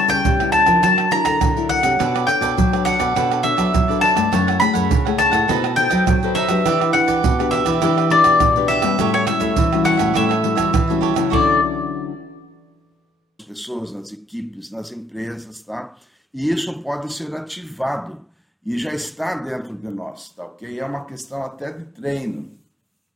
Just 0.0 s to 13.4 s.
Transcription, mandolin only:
0, 0, Header, 1, 2, 480
1, 0, Start_track
1, 0, Key_signature, 2, "major"
1, 0, Tempo, 582524
1, 1646, Time_signature, 4, 2, 24, 8
1, 11035, End_track
2, 0, Start_track
2, 0, Title_t, "Mandolin"
2, 0, Program_c, 0, 25
2, 78, Note_on_c, 0, 79, 97
2, 426, Note_off_c, 0, 79, 0
2, 429, Note_on_c, 0, 81, 97
2, 660, Note_off_c, 0, 81, 0
2, 687, Note_on_c, 0, 81, 98
2, 910, Note_off_c, 0, 81, 0
2, 922, Note_on_c, 0, 82, 96
2, 1024, Note_off_c, 0, 82, 0
2, 1034, Note_on_c, 0, 82, 93
2, 1392, Note_off_c, 0, 82, 0
2, 1396, Note_on_c, 0, 78, 96
2, 1865, Note_off_c, 0, 78, 0
2, 1868, Note_on_c, 0, 79, 88
2, 2345, Note_off_c, 0, 79, 0
2, 2348, Note_on_c, 0, 78, 102
2, 2828, Note_on_c, 0, 76, 96
2, 2853, Note_off_c, 0, 78, 0
2, 3286, Note_off_c, 0, 76, 0
2, 3306, Note_on_c, 0, 81, 96
2, 3785, Note_off_c, 0, 81, 0
2, 3789, Note_on_c, 0, 83, 101
2, 4246, Note_off_c, 0, 83, 0
2, 4273, Note_on_c, 0, 81, 108
2, 4729, Note_off_c, 0, 81, 0
2, 4747, Note_on_c, 0, 79, 100
2, 5232, Note_on_c, 0, 76, 94
2, 5254, Note_off_c, 0, 79, 0
2, 5711, Note_on_c, 0, 78, 85
2, 5736, Note_off_c, 0, 76, 0
2, 6168, Note_off_c, 0, 78, 0
2, 6188, Note_on_c, 0, 76, 105
2, 6647, Note_off_c, 0, 76, 0
2, 6686, Note_on_c, 0, 74, 94
2, 7136, Note_off_c, 0, 74, 0
2, 7154, Note_on_c, 0, 76, 97
2, 7497, Note_off_c, 0, 76, 0
2, 7529, Note_on_c, 0, 73, 90
2, 7638, Note_off_c, 0, 73, 0
2, 7641, Note_on_c, 0, 76, 83
2, 8093, Note_off_c, 0, 76, 0
2, 8116, Note_on_c, 0, 78, 100
2, 8371, Note_off_c, 0, 78, 0
2, 8376, Note_on_c, 0, 76, 84
2, 9060, Note_off_c, 0, 76, 0
2, 9338, Note_on_c, 0, 74, 87
2, 9558, Note_off_c, 0, 74, 0
2, 11035, End_track
0, 0, End_of_file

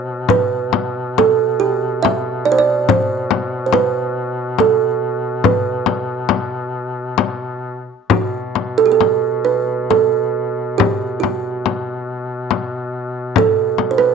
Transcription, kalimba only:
0, 0, Header, 1, 2, 480
1, 0, Start_track
1, 0, Tempo, 879765
1, 157, Time_signature, 3, 2, 24, 8
1, 1115, Tempo, 849858
1, 3515, Tempo, 900901
1, 5915, Tempo, 851064
1, 7800, End_track
2, 0, Start_track
2, 0, Title_t, "Kalimba"
2, 0, Program_c, 0, 108
2, 0, Note_on_c, 0, 72, 83
2, 164, Note_on_c, 0, 71, 91
2, 172, Note_off_c, 0, 72, 0
2, 646, Note_on_c, 0, 69, 81
2, 658, Note_off_c, 0, 71, 0
2, 866, Note_off_c, 0, 69, 0
2, 872, Note_on_c, 0, 67, 78
2, 1105, Note_on_c, 0, 76, 88
2, 1119, Note_off_c, 0, 67, 0
2, 1347, Note_on_c, 0, 74, 86
2, 1359, Note_off_c, 0, 76, 0
2, 1383, Note_on_c, 0, 72, 77
2, 1390, Note_off_c, 0, 74, 0
2, 1421, Note_on_c, 0, 74, 87
2, 1425, Note_off_c, 0, 72, 0
2, 1593, Note_off_c, 0, 74, 0
2, 1597, Note_on_c, 0, 72, 89
2, 2010, Note_off_c, 0, 72, 0
2, 2030, Note_on_c, 0, 72, 62
2, 2068, Note_off_c, 0, 72, 0
2, 2071, Note_on_c, 0, 71, 81
2, 2560, Note_on_c, 0, 69, 75
2, 2571, Note_off_c, 0, 71, 0
2, 3040, Note_on_c, 0, 71, 73
2, 3054, Note_off_c, 0, 69, 0
2, 3973, Note_off_c, 0, 71, 0
2, 4481, Note_on_c, 0, 66, 67
2, 4839, Note_on_c, 0, 69, 79
2, 4853, Note_off_c, 0, 66, 0
2, 4880, Note_off_c, 0, 69, 0
2, 4881, Note_on_c, 0, 67, 67
2, 4913, Note_on_c, 0, 69, 79
2, 4918, Note_off_c, 0, 67, 0
2, 5195, Note_on_c, 0, 71, 77
2, 5211, Note_off_c, 0, 69, 0
2, 5439, Note_on_c, 0, 69, 75
2, 5444, Note_off_c, 0, 71, 0
2, 5892, Note_off_c, 0, 69, 0
2, 5906, Note_on_c, 0, 67, 78
2, 6142, Note_on_c, 0, 66, 67
2, 6165, Note_off_c, 0, 67, 0
2, 6847, Note_off_c, 0, 66, 0
2, 7373, Note_on_c, 0, 69, 88
2, 7670, Note_on_c, 0, 72, 70
2, 7694, Note_off_c, 0, 69, 0
2, 7711, Note_off_c, 0, 72, 0
2, 7711, Note_on_c, 0, 71, 89
2, 7800, Note_off_c, 0, 71, 0
2, 7800, End_track
0, 0, End_of_file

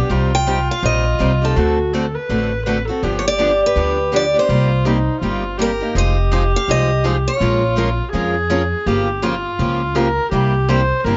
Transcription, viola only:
0, 0, Header, 1, 2, 480
1, 0, Start_track
1, 0, Key_signature, -3, "minor"
1, 0, Tempo, 365186
1, 138, Time_signature, 4, 2, 24, 8
1, 7822, Key_signature, -4, "minor"
1, 14678, End_track
2, 0, Start_track
2, 0, Title_t, "Viola"
2, 0, Program_c, 0, 41
2, 0, Note_on_c, 0, 67, 72
2, 136, Note_on_c, 0, 65, 85
2, 155, Note_off_c, 0, 67, 0
2, 2051, Note_on_c, 0, 66, 79
2, 2071, Note_off_c, 0, 65, 0
2, 2540, Note_on_c, 0, 69, 72
2, 2560, Note_off_c, 0, 66, 0
2, 2832, Note_on_c, 0, 71, 83
2, 2851, Note_off_c, 0, 69, 0
2, 3492, Note_off_c, 0, 71, 0
2, 3500, Note_on_c, 0, 71, 74
2, 3770, Note_off_c, 0, 71, 0
2, 3789, Note_on_c, 0, 69, 78
2, 3984, Note_on_c, 0, 67, 85
2, 4004, Note_off_c, 0, 69, 0
2, 5902, Note_on_c, 0, 65, 75
2, 5921, Note_off_c, 0, 67, 0
2, 6381, Note_on_c, 0, 63, 70
2, 6401, Note_off_c, 0, 65, 0
2, 6843, Note_off_c, 0, 63, 0
2, 6851, Note_on_c, 0, 65, 75
2, 7332, Note_on_c, 0, 67, 62
2, 7351, Note_off_c, 0, 65, 0
2, 7802, Note_off_c, 0, 67, 0
2, 7810, Note_on_c, 0, 67, 92
2, 9681, Note_off_c, 0, 67, 0
2, 9728, Note_on_c, 0, 65, 82
2, 10640, Note_off_c, 0, 65, 0
2, 10681, Note_on_c, 0, 68, 90
2, 11658, Note_on_c, 0, 67, 93
2, 11678, Note_off_c, 0, 68, 0
2, 12135, Note_on_c, 0, 65, 83
2, 12155, Note_off_c, 0, 67, 0
2, 13090, Note_on_c, 0, 70, 91
2, 13110, Note_off_c, 0, 65, 0
2, 13561, Note_off_c, 0, 70, 0
2, 13569, Note_on_c, 0, 67, 88
2, 14048, Note_on_c, 0, 72, 91
2, 14068, Note_off_c, 0, 67, 0
2, 14453, Note_off_c, 0, 72, 0
2, 14453, Note_on_c, 0, 72, 61
2, 14522, Note_on_c, 0, 70, 88
2, 14542, Note_off_c, 0, 72, 0
2, 14678, Note_off_c, 0, 70, 0
2, 14678, End_track
0, 0, End_of_file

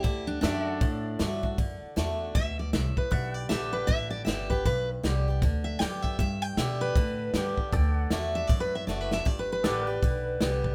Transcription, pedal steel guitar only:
0, 0, Header, 1, 2, 480
1, 0, Start_track
1, 0, Key_signature, 1, "major"
1, 0, Tempo, 383877
1, 61, Time_signature, 4, 2, 24, 8
1, 13436, End_track
2, 0, Start_track
2, 0, Title_t, "Pedal steel guitar"
2, 0, Program_c, 0, 26
2, 544, Note_on_c, 0, 69, 68
2, 560, Note_on_c, 0, 76, 72
2, 568, Note_on_c, 0, 79, 71
2, 818, Note_off_c, 0, 79, 0
2, 818, Note_on_c, 0, 78, 71
2, 873, Note_off_c, 0, 76, 0
2, 873, Note_on_c, 0, 74, 72
2, 3870, Note_off_c, 0, 69, 0
2, 3878, Note_off_c, 0, 74, 0
2, 3882, Note_off_c, 0, 78, 0
2, 3896, Note_on_c, 0, 71, 73
2, 3910, Note_on_c, 0, 74, 67
2, 3925, Note_on_c, 0, 78, 75
2, 4175, Note_off_c, 0, 78, 0
2, 4175, Note_on_c, 0, 79, 75
2, 9611, Note_off_c, 0, 71, 0
2, 9618, Note_off_c, 0, 74, 0
2, 9625, Note_off_c, 0, 79, 0
2, 9667, Note_on_c, 0, 69, 69
2, 9674, Note_on_c, 0, 74, 77
2, 9693, Note_on_c, 0, 79, 77
2, 9943, Note_off_c, 0, 79, 0
2, 9943, Note_on_c, 0, 78, 77
2, 11566, Note_off_c, 0, 69, 0
2, 11569, Note_off_c, 0, 74, 0
2, 11579, Note_off_c, 0, 78, 0
2, 12053, Note_on_c, 0, 69, 75
2, 12064, Note_on_c, 0, 74, 75
2, 12077, Note_on_c, 0, 78, 72
2, 12328, Note_off_c, 0, 78, 0
2, 12328, Note_on_c, 0, 79, 72
2, 12366, Note_off_c, 0, 69, 0
2, 12366, Note_on_c, 0, 71, 75
2, 13436, Note_off_c, 0, 71, 0
2, 13436, Note_off_c, 0, 74, 0
2, 13436, Note_off_c, 0, 79, 0
2, 13436, End_track
0, 0, End_of_file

